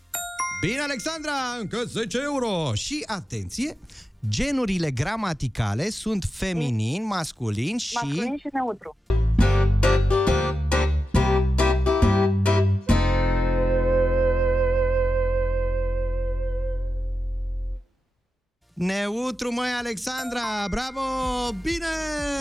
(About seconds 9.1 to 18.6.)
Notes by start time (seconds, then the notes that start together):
Already playing: A1
9.39 G1 D3 F3 A#3 D4 G4
9.83 D3 F3 A#3 D4 G4
10.10 A#3 D4 G4
10.27 D2 D3 F3 A#3 D4 G4
10.71 D3 F3 A#3 D4 G4
11.14 C2 C3 G3 A#3 E4 G4
11.58 C3 G3 A#3 E4 G4
11.86 A#3 E4 G4
12.02 G2 C3 G3 A#3 E4 G4
12.46 C3 G3 A#3 E4 G4
12.88 F1 F3 C4 D#4 A4 C5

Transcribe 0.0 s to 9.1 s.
Bine, Alexandra, încă 10 euro. Și atenție, genurile gramaticale sunt feminin, masculin și... Masculin și neutru.